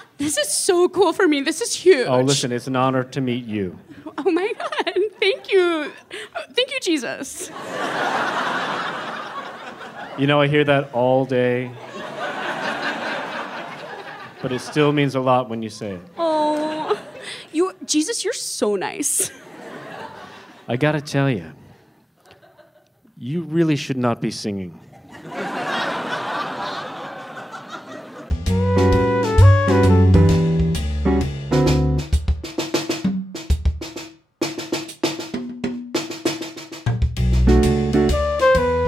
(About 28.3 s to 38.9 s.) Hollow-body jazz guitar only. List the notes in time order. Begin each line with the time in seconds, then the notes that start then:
28.76 G3 C#4 F#4
29.67 G3 C#4 F#4
30.14 E3 D4 G4 B4
31.05 G3 C#4 F#4
31.51 D3 C4 F#4 B4
37.47 A3 D4 F#4
37.93 A3 D4 F#4